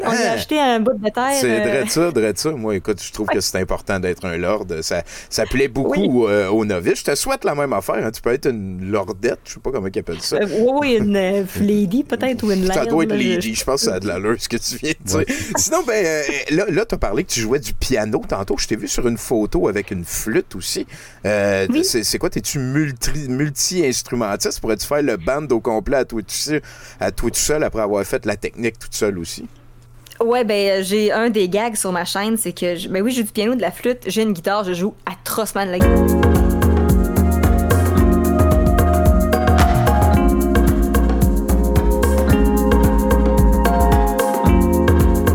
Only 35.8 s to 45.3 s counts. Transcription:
35.80 36.22 D#2 loud
35.80 37.92 F#3 medium
35.80 40.10 F#3 medium
35.80 37.93 A#3 medium
35.80 37.94 C#4 medium
35.80 35.95 A#4 medium
35.80 35.95 C#5 medium
35.80 40.10 D#5 medium
35.80 37.95 F5 medium
35.80 kick loud
35.80 low conga medium
35.80 shaker medium
35.84 37.95 F4 medium
35.96 shaker medium
36.08 shaker medium
36.23 36.61 D#2 loud
36.23 cross-stick loud
36.23 shaker soft
36.35 kick loud
36.35 high bongo medium
36.35 shaker medium
36.50 shaker medium
36.62 37.03 D#2 loud
36.62 cross-stick medium
36.62 shaker medium
36.77 high bongo medium
36.89 kick loud
36.89 low conga medium
36.89 shaker medium
37.04 shaker medium
37.16 37.42 D#2 medium
37.16 low bongo medium
37.16 low conga medium
37.16 shaker medium
37.31 shaker medium
37.43 37.69 D#2 medium
37.43 kick medium
37.43 high bongo medium
37.43 shaker medium
37.58 shaker medium
37.70 37.96 F2 loud
37.70 cross-stick loud
37.70 open hi-hat medium
37.70 shaker medium
37.85 low bongo medium
37.85 shaker medium
37.95 38.38 D#2 medium
37.95 40.09 F#3 medium
37.95 40.10 A#3 medium
37.95 40.10 C#4 medium
37.95 40.12 F5 medium
37.95 kick loud
37.95 low conga medium
37.95 shaker medium
38.01 40.11 F4 medium
38.12 low bongo soft
38.12 shaker medium
38.25 high bongo medium
38.25 shaker medium
38.39 38.77 D#2 loud
38.39 low bongo medium
38.39 shaker soft
38.51 kick loud
38.51 high bongo medium
38.51 shaker medium
38.66 kick medium
38.66 shaker medium
38.79 39.05 D#2 loud
38.79 cross-stick medium
38.79 shaker medium
38.93 high bongo medium
38.93 shaker medium
39.06 39.22 C#2 loud
39.06 kick loud
39.06 low conga medium
39.06 shaker medium
39.20 39.46 D#2 medium
39.20 shaker medium
39.33 39.58 F#5 medium
39.33 cross-stick loud
39.33 low bongo medium
39.33 low conga medium
39.33 shaker medium
39.47 39.59 D#2 loud
39.47 cross-stick loud
39.47 shaker medium
39.60 39.74 C#2 loud
39.60 39.85 F5 medium
39.60 kick loud
39.60 clap loud
39.60 high bongo medium
39.60 shaker medium
39.75 mid tom loud
39.75 shaker medium
39.87 40.01 C#2 medium
39.87 40.12 G#5 medium
39.87 cross-stick loud
39.87 shaker medium
40.01 40.13 D#2 loud
40.01 low bongo medium
40.01 shaker medium
40.11 40.54 A#1 loud
40.11 42.25 G#3 medium
40.11 42.26 C4 medium
40.11 42.27 C#4 medium
40.11 44.42 G#4 medium
40.11 44.42 C5 medium
40.11 44.42 A#5 medium
40.11 kick loud
40.11 low conga medium
40.11 shaker medium
40.17 42.27 F4 medium
40.29 shaker medium
40.41 shaker medium
40.55 40.93 A#1 loud
40.55 cross-stick medium
40.55 shaker soft
40.67 kick loud
40.67 high bongo medium
40.67 shaker medium
40.83 shaker medium
40.95 41.35 A#1 loud
40.95 cross-stick medium
40.95 shaker medium
41.09 high bongo medium
41.22 kick loud
41.22 low conga medium
41.22 shaker medium
41.36 shaker medium
41.49 41.75 A#1 medium
41.49 low bongo medium
41.49 low conga medium
41.49 shaker medium
41.64 shaker medium
41.76 42.02 A#1 medium
41.76 kick loud
41.76 high bongo medium
41.76 shaker medium
41.91 shaker medium
42.03 42.29 C#2 medium
42.03 cross-stick loud
42.03 open hi-hat medium
42.03 shaker medium
42.18 low bongo medium
42.18 shaker medium
42.28 42.70 A#1 loud
42.28 44.41 G#3 medium
42.28 44.42 C4 medium
42.28 44.43 C#4 medium
42.28 kick loud
42.28 low conga medium
42.28 shaker medium
42.33 44.44 G#4 medium
42.45 shaker medium
42.57 shaker medium
42.72 43.09 A#1 loud
42.72 cross-stick loud
42.72 shaker soft
42.84 kick loud
42.84 high bongo medium
42.84 shaker medium
42.99 shaker medium
43.11 43.37 A#1 loud
43.11 cross-stick medium
43.11 shaker medium
43.26 high bongo medium
43.38 43.52 G#1 medium
43.38 kick loud
43.38 low conga medium
43.38 shaker medium
43.53 43.79 A#1 medium
43.53 shaker medium
43.65 43.90 F5 medium
43.65 cross-stick loud
43.65 low bongo medium
43.65 low conga medium
43.65 shaker medium
43.80 43.92 A#1 medium
43.80 shaker medium
43.92 44.42 G#5 medium
43.92 kick loud
43.92 high bongo medium
43.92 shaker medium
44.07 shaker medium
44.19 cross-stick loud
44.19 open hi-hat medium
44.19 shaker medium
44.34 low bongo medium
44.34 shaker medium
44.44 44.86 D#2 loud
44.44 45.34 F#3 medium
44.44 45.34 A#3 medium
44.44 45.34 C#4 medium
44.44 45.34 D#5 medium
44.44 45.34 F5 medium
44.44 45.34 C#6 medium
44.44 kick loud
44.44 low conga medium
44.44 shaker medium
44.49 45.34 F4 medium
44.61 shaker medium
44.73 shaker medium
44.88 45.26 D#2 loud
44.88 cross-stick loud
44.88 shaker soft
45.00 kick loud
45.00 high bongo medium
45.00 shaker medium
45.15 shaker medium
45.27 45.34 D#2 loud
45.27 cross-stick medium
45.27 shaker medium

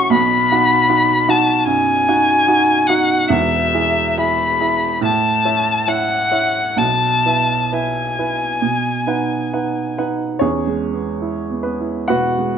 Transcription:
0.00 0.14 A2 medium
0.00 0.15 C#4 medium
0.00 0.14 F#4 medium
0.00 0.14 F#5 medium
0.00 0.11 C#6 loud
0.10 0.49 B1 medium
0.10 0.50 B2 medium
0.10 1.31 B5 loud
0.51 0.87 D#4 soft
0.51 0.87 F#4 soft
0.51 0.87 F#5 medium
0.89 1.25 D#4 medium
0.89 1.25 F#4 soft
0.89 1.25 F#5 medium
1.28 1.64 D#4 medium
1.28 1.64 F#4 medium
1.28 1.64 F#5 medium
1.28 1.66 A5 medium
1.66 2.06 F#2 medium
1.66 2.88 G#5 loud
2.08 2.44 D#4 medium
2.08 2.44 F#4 medium
2.08 2.45 F#5 medium
2.48 2.84 D#4 medium
2.48 2.85 F#4 soft
2.48 2.85 F#5 medium
2.87 3.26 D#4 medium
2.87 3.26 F#4 medium
2.87 3.30 F#5 medium
2.87 3.26 F#5 medium
3.29 3.72 E1 medium
3.29 3.73 E2 medium
3.29 4.18 E5 medium
3.74 4.15 E4 medium
3.74 4.15 G#4 medium
3.74 4.15 E5 medium
4.17 4.57 E4 medium
4.17 4.57 G#4 soft
4.17 4.57 E5 medium
4.17 5.03 B5 loud
4.60 4.99 E4 soft
4.60 4.99 G#4 soft
4.60 5.00 E5 medium
5.01 5.44 A2 medium
5.01 5.89 A5 medium
5.45 5.85 E4 medium
5.45 5.85 C#5 soft
5.45 5.85 E5 medium
5.88 6.29 E4 soft
5.88 6.29 C#5 soft
5.88 6.29 E5 medium
5.88 6.80 F#5 loud
6.31 6.75 E4 medium
6.31 6.75 C#5 medium
6.31 6.75 E5 medium
6.76 7.24 B1 medium
6.76 7.25 B2 medium
6.76 7.74 A5 medium
7.25 7.68 E4 soft
7.25 7.68 B4 soft
7.25 7.69 E5 medium
7.72 8.14 E4 soft
7.72 8.13 B4 soft
7.72 8.14 E5 medium
7.72 9.99 G#5 medium
8.19 8.59 E4 soft
8.19 8.60 B4 soft
8.19 8.60 E5 medium
8.62 9.06 B2 medium
9.07 9.49 D#4 soft
9.07 9.49 B4 medium
9.07 9.49 F#5 soft
9.53 9.94 D#4 soft
9.53 9.95 B4 soft
9.53 9.95 F#5 medium
9.98 10.37 D#4 medium
9.98 10.37 B4 medium
9.98 10.37 F#5 medium
10.39 12.07 E2 medium
10.39 11.61 C#4 medium
10.39 11.61 G#4 medium
10.39 11.65 C#5 medium
10.67 11.11 G#3 soft
10.93 11.38 B3 soft
11.21 11.68 E4 soft
11.50 11.63 B3 soft
11.63 12.07 B3 soft
11.63 12.08 B4 medium
11.80 12.28 E4 soft
12.08 12.56 B2 soft
12.08 12.57 F#4 medium
12.08 12.57 B4 medium
12.08 12.57 F#5 loud
12.39 12.57 G#3 soft

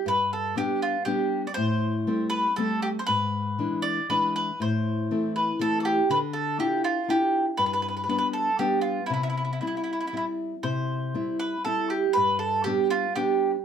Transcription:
0.06 0.54 G2 medium
0.06 0.30 B4 medium
0.33 0.55 A4 medium
0.56 0.96 G3 soft
0.56 0.96 B3 soft
0.56 0.96 D4 soft
0.56 0.80 G4 medium
0.82 1.05 F4 medium
1.05 1.46 G3 soft
1.05 1.46 B3 soft
1.05 1.47 D4 soft
1.05 1.41 G4 medium
1.47 1.54 D5 medium
1.54 2.05 A2 medium
1.54 2.26 C5 medium
2.07 2.47 G3 soft
2.07 2.47 A3 soft
2.07 2.47 C4 soft
2.30 2.54 B4 medium
2.56 2.97 G3 soft
2.56 2.98 A3 soft
2.56 2.98 C4 soft
2.56 2.80 A4 medium
2.82 2.87 G4 medium
2.99 3.06 C5 medium
3.07 3.57 G#2 medium
3.07 3.79 B4 medium
3.59 3.99 E3 soft
3.59 3.99 G#3 soft
3.59 3.99 D4 soft
3.82 4.06 D5 medium
4.09 4.50 E3 soft
4.09 4.50 G#3 soft
4.09 4.50 D4 soft
4.09 4.33 B4 medium
4.36 4.58 B4 medium
4.60 5.08 A2 medium
4.60 5.32 C5 medium
5.11 5.50 E3 soft
5.11 5.51 A3 soft
5.11 5.51 C4 soft
5.36 5.58 B4 medium
5.59 6.00 E3 soft
5.59 6.00 A3 soft
5.59 6.00 C4 soft
5.59 5.78 A4 medium
5.80 5.86 A4 soft
5.85 6.08 G4 medium
6.10 6.58 D3 medium
6.10 6.17 B4 medium
6.33 6.57 A4 medium
6.58 6.99 D4 soft
6.58 6.99 E4 soft
6.58 6.99 F4 soft
6.58 6.84 G4 medium
6.84 7.10 F4 medium
7.08 7.49 D4 soft
7.08 7.49 E4 soft
7.08 7.49 F4 soft
7.08 7.45 G4 medium
7.57 8.07 G2 medium
7.57 7.65 B4 medium
7.66 7.72 B4 soft
7.73 7.81 B4 medium
7.82 7.87 B4 medium
7.89 7.95 B4 soft
7.97 8.02 B4 soft
8.04 8.08 B4 soft
8.08 8.49 G3 soft
8.08 8.49 B3 soft
8.08 8.49 D4 soft
8.08 8.17 B4 medium
8.18 8.26 B4 medium
8.33 8.57 A4 medium
8.59 9.00 G3 soft
8.59 9.00 B3 soft
8.59 9.00 D4 soft
8.59 8.81 G4 medium
8.81 9.06 F4 medium
9.06 9.59 C3 medium
9.06 9.12 E4 medium
9.14 9.22 E4 soft
9.23 9.28 E4 medium
9.30 9.36 E4 soft
9.37 9.43 E4 soft
9.45 9.52 E4 soft
9.53 9.60 E4 soft
9.61 10.03 G3 soft
9.61 10.03 C4 soft
9.61 9.66 E4 soft
9.61 10.03 E4 soft
9.67 9.76 E4 soft
9.77 9.82 E4 soft
9.84 9.92 E4 soft
9.93 9.99 E4 soft
10.01 10.06 E4 soft
10.07 10.15 E4 soft
10.13 10.54 G3 soft
10.13 10.54 C4 soft
10.13 10.54 E4 soft
10.17 10.24 E4 soft
10.63 11.13 C3 medium
10.63 11.36 C5 medium
11.14 11.55 G3 soft
11.14 11.55 C4 soft
11.14 11.56 E4 soft
11.40 11.63 B4 medium
11.65 12.06 G3 soft
11.65 12.06 C4 soft
11.65 12.06 E4 soft
11.65 11.88 A4 medium
11.90 12.16 G4 medium
12.13 12.65 G2 medium
12.13 12.38 B4 medium
12.39 12.63 A4 medium
12.64 13.06 G3 soft
12.64 13.06 B3 soft
12.64 13.06 D4 soft
12.64 12.88 G4 medium
12.90 13.14 F4 medium
13.16 13.56 G3 soft
13.16 13.56 B3 soft
13.16 13.56 D4 soft
13.16 13.50 G4 medium

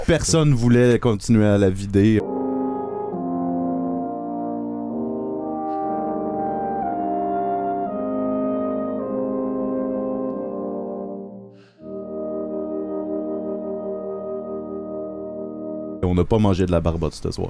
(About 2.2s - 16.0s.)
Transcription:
2.20 3.14 G3 soft
2.24 4.03 G#1 soft
2.24 3.13 C3 soft
2.24 2.70 C4 soft
2.24 3.14 G#4 medium
2.69 3.13 A#3 soft
3.12 3.59 C3 soft
3.12 3.99 F3 soft
3.12 3.99 C4 soft
3.12 4.90 F4 medium
3.57 4.01 A#2 soft
4.00 4.90 A#1 soft
4.00 4.92 A#2 soft
4.00 5.51 A#3 soft
4.00 4.89 D4 soft
4.89 5.53 D#2 soft
4.89 5.54 C3 soft
4.89 6.65 D#4 soft
5.36 6.33 G4 medium
5.81 6.84 D2 soft
5.81 6.27 A#2 soft
5.81 6.77 G3 soft
6.32 6.84 A#2 soft
6.32 6.84 G5 medium
6.82 7.87 C2 soft
6.82 7.87 C3 soft
6.82 7.85 G3 soft
6.82 7.33 D#4 soft
6.82 7.88 F5 medium
7.33 7.86 D4 soft
7.86 8.99 G#1 soft
7.86 8.45 C3 soft
7.86 10.27 G#3 soft
7.86 9.00 C4 soft
7.86 9.01 D#5 medium
8.43 9.05 A#2 soft
8.99 10.34 C2 soft
8.99 10.29 C4 soft
8.99 11.04 C5 medium
9.03 9.64 G#2 soft
9.65 10.33 G#2 soft
10.31 11.31 A#1 soft
10.31 11.31 A#2 soft
10.31 11.29 G3 soft
10.31 11.30 D4 soft
11.79 15.99 D#2 soft
11.79 15.98 A#2 soft
11.79 15.97 G3 soft
11.79 15.97 D#4 soft
11.79 15.97 D#5 soft

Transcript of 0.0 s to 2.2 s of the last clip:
Personne voulait continuer à la vider.